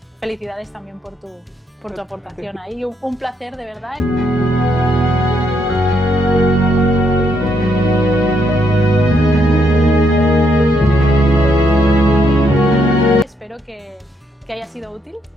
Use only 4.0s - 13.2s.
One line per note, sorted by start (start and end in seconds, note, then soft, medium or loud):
4.00 5.65 E1 soft
4.00 5.65 E2 soft
4.00 5.66 E2 soft
4.00 9.06 F#3 soft
4.00 5.66 B3 soft
4.00 9.07 F#4 soft
4.00 5.65 G#4 soft
4.00 5.71 G#4 soft
4.00 6.51 G#4 soft
4.00 7.37 F#5 soft
4.18 4.53 G#3 soft
4.40 4.75 F#4 soft
4.61 4.96 B4 soft
4.84 5.18 G#4 soft
5.06 5.40 F#5 soft
5.27 5.61 G#4 soft
5.49 5.70 B4 soft
5.69 7.38 F#1 medium
5.69 7.38 F#2 soft
5.69 7.37 F#2 soft
5.69 7.41 A#3 soft
5.69 7.41 A#4 soft
5.69 7.42 A#4 soft
5.92 6.26 F#3 soft
6.13 6.47 F#4 soft
6.34 6.68 A#4 soft
6.55 9.10 F#4 soft
6.55 6.90 F#4 soft
6.77 7.11 F#5 soft
6.98 7.32 F#4 soft
7.19 7.41 A#4 soft
7.40 9.07 G#1 medium
7.40 9.07 G#2 medium
7.40 9.06 G#2 soft
7.40 9.92 B3 soft
7.40 9.09 B4 soft
7.40 9.07 B4 soft
7.40 10.81 D#5 soft
7.63 7.96 F#3 soft
7.84 8.18 D#4 soft
8.06 8.39 B4 soft
8.27 8.60 F#4 soft
8.48 8.81 D#5 soft
8.70 9.02 F#4 soft
8.90 9.11 B4 soft
9.09 10.81 D#2 medium
9.09 10.77 D#2 soft
9.09 10.64 D#3 soft
9.09 10.51 D#4 soft
9.09 12.46 G#4 medium
9.09 12.50 G#4 medium
9.09 12.19 G#4 medium
9.32 9.66 G#3 soft
9.53 9.88 D#4 soft
9.75 10.09 A#4 soft
9.96 10.81 A#3 medium
9.96 10.30 G#4 soft
10.18 10.51 D#5 soft
10.38 10.72 G#4 soft
10.60 10.81 A#4 soft
10.80 12.46 C#2 medium
10.80 13.22 C#2 medium
10.80 12.48 E3 medium
10.80 13.22 C#4 medium
10.80 12.47 E4 medium
10.80 12.50 E5 medium
11.01 11.35 G#3 soft
11.22 11.56 E4 soft
11.44 11.78 C#5 soft
11.65 11.99 G#4 medium
11.86 12.21 E5 soft
12.07 12.42 G#4 soft
12.28 12.50 C#5 soft
12.49 13.22 C#2 medium
12.49 13.22 F#3 medium
12.49 13.22 F#4 medium
12.49 13.22 A#4 medium
12.49 13.22 F#5 medium
12.71 13.06 A#3 soft
12.93 13.22 F#4 soft
13.14 13.22 C#5 soft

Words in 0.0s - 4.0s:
felicidades también por tu, por tu aportación ahí. Un, un placer, de verdad.